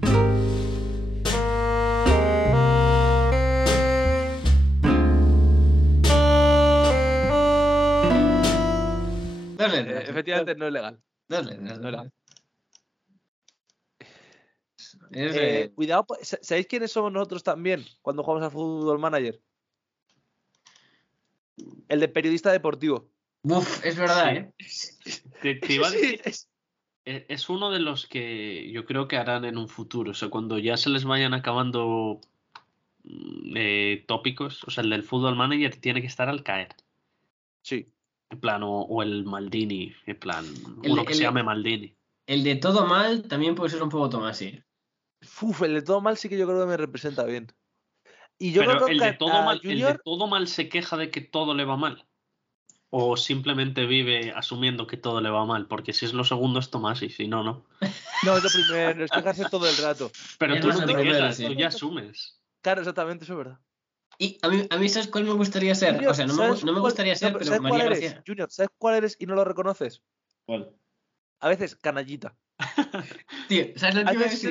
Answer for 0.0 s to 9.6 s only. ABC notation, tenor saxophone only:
X:1
M:4/4
L:1/8
Q:"Swing" 1/4=50
K:Ab
V:1 name="Tenor saxophone"
z2 B, A, B, C2 z | z2 =D C D _F2 z |]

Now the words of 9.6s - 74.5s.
Eh, efectivamente no es legal. Letras. No era. Es, Eh, eh, cuidado, sa- ¿sabéis quiénes somos nosotros también cuando jugamos al fútbol manager? El de periodista deportivo. Uf, es verdad, Sí. ¿eh? Te, te iba a Sí, decir, es- eh, es uno de los que yo creo que harán en un futuro. O sea, cuando ya se les vayan acabando mm, eh, tópicos, o sea, el del fútbol manager tiene que estar al caer. sí. En plan, o, o el Maldini, en plan, El- uno que el- se llame Maldini. El de todo mal también puede ser un poco Tomasi. Uf, el de todo mal sí que yo creo que me representa bien. Y yo Pero creo el que de, todo mal, el de todo mal se queja de que todo le va mal. O simplemente vive asumiendo que todo le va mal. Porque si es lo segundo es Tomás y si no, no. no es lo primero, es quejarse todo el rato. Pero tú no el te quejas, sí. tú ya asumes. Claro, exactamente, eso es verdad. Y a mí, a mí ¿sabes cuál me gustaría ser? Junior, o sea, no me, ¿sabes no me cuál- gustaría ser, no, pero ¿sabes María cuál eres? Junior, ¿sabes cuál eres y no lo reconoces? ¿Cuál? A veces canallita. Tío, ¿sabes lo que iba a decir?